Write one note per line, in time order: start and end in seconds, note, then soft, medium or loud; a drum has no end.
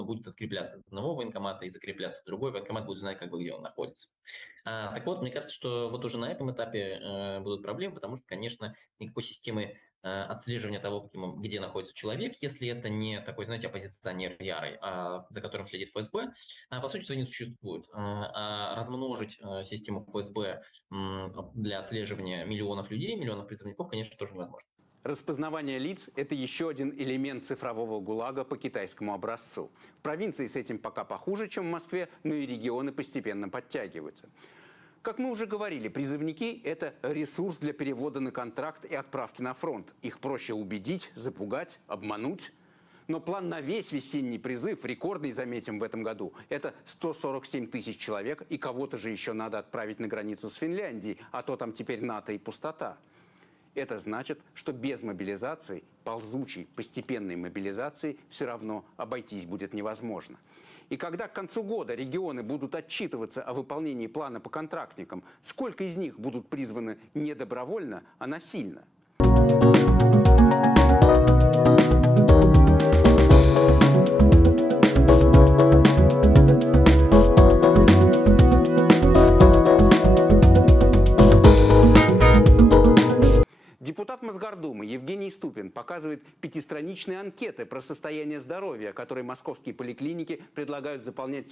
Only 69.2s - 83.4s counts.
69.20 69.43 A#1 loud
69.20 69.71 A#2 medium
69.20 71.00 C#3 medium
69.20 69.31 F#3 medium
69.20 71.00 A#3 medium
69.20 69.52 C#4 medium
69.20 69.52 F#4 medium
69.20 72.26 F#4 medium
69.20 69.52 A#4 medium
69.20 69.53 C#5 medium
69.20 70.51 A#5 medium
69.20 closed hi-hat medium
69.36 closed hi-hat medium
69.49 muted clean electric guitar stroke soft
69.49 closed hi-hat medium
69.61 69.72 A#2 medium
69.61 69.69 A#3 medium
69.61 70.48 C#4 medium
69.61 70.48 F#4 medium
69.61 70.25 A#4 medium
69.61 70.26 C#5 medium
69.61 closed hi-hat soft
69.74 snare loud
69.74 closed hi-hat medium
69.87 69.97 A#1 medium
69.87 69.95 F#3 medium
69.87 closed hi-hat soft
70.00 70.19 A#2 medium
70.00 muted clean electric guitar stroke soft
70.00 closed hi-hat medium
70.13 70.20 G#3 medium
70.13 closed hi-hat soft
70.25 70.45 A#1 medium
70.25 70.38 A#4 medium
70.25 70.37 F#5 medium
70.25 kick medium
70.25 closed hi-hat medium
70.38 70.45 A#3 medium
70.38 70.50 G#5 medium
70.38 closed hi-hat soft
70.51 70.63 C#5 medium
70.51 70.63 A#5 medium
70.51 muted clean electric guitar stroke soft
70.51 closed hi-hat medium
70.63 70.71 A#3 medium
70.63 70.76 G#5 medium
70.63 closed hi-hat soft
70.76 70.95 C#2 loud
70.76 70.89 C#5 medium
70.76 70.89 A#5 medium
70.76 muted clean electric guitar stroke soft
70.76 snare loud
70.76 closed hi-hat medium
70.89 70.97 C#4 medium
70.89 71.14 A#4 soft
70.89 71.13 F#5 medium
70.89 closed hi-hat medium
71.02 71.21 B1 loud
71.02 71.74 B2 medium
71.02 73.28 D#3 medium
71.02 72.28 B3 medium
71.02 71.56 D#4 medium
71.02 71.09 D#4 medium
71.02 71.56 F#4 medium
71.02 71.56 B4 medium
71.02 71.08 D5 medium
71.02 kick medium
71.02 closed hi-hat medium
71.09 71.59 D#5 medium
71.15 closed hi-hat soft
71.27 71.46 B1 loud
71.27 71.35 B3 medium
71.27 closed hi-hat medium
71.40 closed hi-hat soft
71.53 muted clean electric guitar stroke soft
71.53 closed hi-hat medium
71.65 71.75 B2 loud
71.65 71.73 C#4 medium
71.65 72.27 D#4 medium
71.65 72.29 F#4 medium
71.65 72.29 B4 medium
71.65 72.29 D#5 medium
71.65 closed hi-hat soft
71.78 snare loud
71.78 closed hi-hat medium
71.91 72.00 B1 medium
71.91 71.98 B3 medium
71.91 closed hi-hat soft
72.03 72.22 B2 medium
72.03 muted clean electric guitar stroke soft
72.03 closed hi-hat medium
72.16 72.24 G#3 medium
72.16 closed hi-hat soft
72.28 72.38 D#2 loud
72.28 73.01 D#3 medium
72.28 73.30 C#4 medium
72.28 72.93 D#4 medium
72.28 72.94 G4 medium
72.28 73.30 G4 medium
72.28 72.94 A#4 medium
72.28 72.94 C#5 medium
72.28 kick medium
72.28 closed hi-hat medium
72.42 72.51 A#1 medium
72.42 72.49 F#3 medium
72.42 closed hi-hat soft
72.54 72.64 C#2 medium
72.54 muted clean electric guitar stroke soft
72.54 kick medium
72.54 closed hi-hat medium
72.67 72.77 D#2 medium
72.67 72.74 G3 medium
72.67 closed hi-hat soft
72.80 snare soft
72.80 closed hi-hat medium
72.92 73.02 D#2 medium
72.92 snare soft
72.92 closed hi-hat medium
73.04 73.15 B1 medium
73.04 73.12 A#3 medium
73.04 73.26 D#4 medium
73.04 73.27 G4 medium
73.04 73.27 A#4 medium
73.04 73.27 C#5 medium
73.04 snare medium
73.04 closed hi-hat medium
73.18 73.27 C2 medium
73.18 snare medium
73.18 closed hi-hat soft
73.29 73.50 C#2 loud
73.29 74.03 C#3 medium
73.29 77.33 C#3 medium
73.29 81.40 B3 medium
73.29 73.38 C#4 medium
73.29 73.52 E4 medium
73.29 77.33 E4 medium
73.29 73.52 G#4 medium
73.29 73.52 B4 medium
73.29 73.52 C#5 medium
73.29 kick loud
73.29 closed hi-hat medium
73.29 crash medium
73.43 closed hi-hat medium
73.55 74.42 E4 medium
73.55 74.42 G#4 medium
73.55 74.43 B4 medium
73.55 74.43 C#5 medium
73.55 muted clean electric guitar stroke soft
73.55 closed hi-hat medium
73.68 73.78 C#2 loud
73.68 73.76 B3 medium
73.68 closed hi-hat soft
73.81 74.00 C#3 loud
73.81 snare loud
73.81 closed hi-hat medium
73.94 74.01 F#3 medium
73.94 closed hi-hat soft
74.06 muted clean electric guitar stroke soft
74.06 closed hi-hat medium
74.19 74.29 C#2 medium
74.19 74.27 G#3 medium
74.19 closed hi-hat soft
74.32 74.51 E2 medium
74.32 kick medium
74.32 closed hi-hat medium
74.45 74.52 B3 medium
74.45 closed hi-hat soft
74.58 muted clean electric guitar stroke soft
74.58 closed hi-hat medium
74.70 74.78 B3 medium
74.70 closed hi-hat soft
74.83 muted clean electric guitar stroke soft
74.83 snare loud
74.83 closed hi-hat medium
74.95 75.05 B1 loud
74.95 75.03 C#4 medium
74.95 closed hi-hat medium
75.08 75.18 B1 loud
75.08 75.16 D#4 medium
75.08 75.30 E4 medium
75.08 75.30 G#4 medium
75.08 75.30 B4 medium
75.08 75.31 C#5 medium
75.08 open hi-hat medium
75.21 75.30 C2 medium
75.21 closed hi-hat soft
75.33 75.53 C#2 loud
75.33 76.06 C#3 medium
75.33 75.41 C#4 medium
75.33 75.55 E4 medium
75.33 75.55 G#4 medium
75.33 75.56 B4 medium
75.33 75.56 C#5 medium
75.33 kick loud
75.33 closed hi-hat medium
75.47 closed hi-hat medium
75.58 76.46 E4 medium
75.58 76.46 G#4 medium
75.58 76.46 B4 medium
75.58 76.46 C#5 medium
75.58 muted clean electric guitar stroke soft
75.58 closed hi-hat medium
75.72 75.82 C#2 loud
75.72 75.80 B3 medium
75.72 closed hi-hat soft
75.85 snare loud
75.85 closed hi-hat medium
75.97 76.07 D#2 medium
75.97 76.05 F#3 medium
75.97 closed hi-hat medium
76.10 muted clean electric guitar stroke soft
76.10 closed hi-hat medium
76.23 76.32 C#2 medium
76.23 76.30 G#3 medium
76.23 closed hi-hat soft
76.36 76.55 C#3 loud
76.36 kick medium
76.36 closed hi-hat medium
76.48 76.56 B3 medium
76.48 closed hi-hat soft
76.61 muted clean electric guitar stroke soft
76.61 closed hi-hat medium
76.74 76.83 C#2 medium
76.74 76.81 B3 medium
76.74 closed hi-hat soft
76.86 77.06 C#2 loud
76.86 snare loud
76.86 closed hi-hat medium
76.99 closed hi-hat medium
77.12 77.31 F1 medium
77.12 77.19 G#3 medium
77.12 77.33 E4 medium
77.12 77.34 G#4 medium
77.12 77.34 B4 medium
77.12 77.34 C#5 medium
77.12 open hi-hat medium
77.25 closed hi-hat soft
77.37 77.56 F#1 loud
77.37 81.40 E3 medium
77.37 77.45 F#3 medium
77.37 77.59 E4 medium
77.37 81.40 F#4 medium
77.37 77.59 F#4 medium
77.37 77.59 B4 medium
77.37 77.59 C#5 medium
77.37 kick loud
77.37 closed hi-hat medium
77.50 closed hi-hat medium
77.62 78.49 E4 medium
77.62 78.49 F#4 medium
77.62 78.50 B4 medium
77.62 78.50 C#5 medium
77.62 muted clean electric guitar stroke soft
77.62 closed hi-hat medium
77.75 77.85 F#1 loud
77.75 77.83 G#3 medium
77.75 closed hi-hat soft
77.88 78.07 F#2 loud
77.88 snare loud
77.88 closed hi-hat medium
78.01 78.08 F#3 medium
78.01 closed hi-hat medium
78.13 muted clean electric guitar stroke soft
78.13 closed hi-hat medium
78.26 78.36 F#1 medium
78.26 78.34 G#3 medium
78.26 closed hi-hat soft
78.39 78.58 B1 loud
78.39 kick medium
78.39 closed hi-hat medium
78.51 78.59 B3 medium
78.51 closed hi-hat soft
78.64 muted clean electric guitar stroke soft
78.64 closed hi-hat medium
78.77 78.84 B3 medium
78.77 closed hi-hat soft
78.90 muted clean electric guitar stroke soft
78.90 snare loud
78.90 closed hi-hat medium
79.02 79.12 E1 medium
79.02 79.10 C#4 medium
79.02 closed hi-hat medium
79.14 79.25 E1 medium
79.14 79.23 C#4 medium
79.14 79.37 E4 medium
79.14 79.37 F#4 medium
79.14 79.37 B4 medium
79.14 79.37 D#5 medium
79.14 open hi-hat medium
79.28 79.37 F1 medium
79.28 closed hi-hat soft
79.40 79.60 F#1 loud
79.40 79.48 F#3 medium
79.40 79.62 E4 medium
79.40 79.62 F#4 medium
79.40 79.62 B4 medium
79.40 79.63 C#5 loud
79.40 kick loud
79.40 closed hi-hat medium
79.53 closed hi-hat medium
79.65 80.52 E4 medium
79.65 80.53 F#4 medium
79.65 80.53 B4 medium
79.65 80.53 C#5 medium
79.65 muted clean electric guitar stroke soft
79.65 closed hi-hat medium
79.79 79.88 F#1 medium
79.79 79.86 G#3 medium
79.79 closed hi-hat soft
79.91 snare loud
79.91 closed hi-hat medium
80.04 80.14 G#1 medium
80.04 80.12 F#3 medium
80.04 closed hi-hat medium
80.17 muted clean electric guitar stroke soft
80.17 closed hi-hat medium
80.30 80.39 F#1 medium
80.30 80.37 G#3 medium
80.30 closed hi-hat soft
80.42 80.62 F#2 loud
80.42 kick medium
80.42 closed hi-hat medium
80.55 80.63 B3 medium
80.55 closed hi-hat soft
80.68 muted clean electric guitar stroke soft
80.68 kick medium
80.68 closed hi-hat medium
80.80 80.90 F#1 medium
80.80 80.88 B3 medium
80.80 closed hi-hat soft
80.93 81.12 F#1 loud
80.93 closed hi-hat medium
80.93 high tom medium
81.06 closed hi-hat medium
81.18 81.38 G1 medium
81.18 81.26 G#3 medium
81.18 81.40 E4 medium
81.18 81.40 F#4 medium
81.18 81.41 B4 medium
81.18 81.41 C#5 medium
81.18 mid tom medium
81.18 open hi-hat medium
81.32 closed hi-hat soft
81.32 floor tom medium
81.44 81.63 G#1 loud
81.44 82.16 G#2 medium
81.44 83.43 A#2 medium
81.44 83.43 B2 medium
81.44 81.52 G#3 medium
81.44 81.66 D#4 medium
81.44 81.66 G#4 medium
81.44 83.43 G#4 medium
81.44 81.66 A#4 medium
81.44 81.66 B4 loud
81.44 kick loud
81.44 closed hi-hat medium
81.44 crash medium
81.57 closed hi-hat medium
81.69 81.98 G#1 loud
81.69 82.56 D#4 medium
81.69 82.56 G#4 medium
81.69 82.56 A#4 medium
81.69 82.57 B4 medium
81.69 muted clean electric guitar stroke soft
81.69 closed hi-hat medium
81.82 81.90 A#3 medium
81.82 closed hi-hat soft
81.95 82.06 B3 medium
81.95 82.06 D#4 medium
81.95 82.06 A#4 medium
81.95 snare loud
81.95 closed hi-hat medium
81.95 tambourine medium
82.08 82.15 F#3 medium
82.08 closed hi-hat medium
82.20 82.39 A#1 medium
82.20 82.37 B3 medium
82.20 82.37 D#4 medium
82.20 82.37 A#4 medium
82.20 muted clean electric guitar stroke soft
82.20 closed hi-hat medium
82.33 82.41 G#3 medium
82.33 closed hi-hat soft
82.46 82.65 G#1 loud
82.46 kick medium
82.46 closed hi-hat medium
82.59 82.66 A#3 medium
82.59 closed hi-hat soft
82.71 82.90 F#1 medium
82.71 83.36 D#4 medium
82.71 83.36 G#4 medium
82.71 83.36 A#4 medium
82.71 83.37 B4 medium
82.71 muted clean electric guitar stroke soft
82.71 closed hi-hat medium
82.84 82.91 A#3 medium
82.84 closed hi-hat soft
82.97 muted clean electric guitar stroke soft
82.97 snare loud
82.97 closed hi-hat medium
82.97 tambourine medium
83.10 83.17 B3 medium
83.10 closed hi-hat medium
83.22 83.41 G1 medium
83.22 83.29 C#4 medium
83.22 open hi-hat medium
83.35 closed hi-hat soft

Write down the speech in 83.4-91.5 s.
Депутат Мосгордумы Евгений Ступин показывает пятистраничные анкеты про состояние здоровья, которые московские поликлиники предлагают заполнять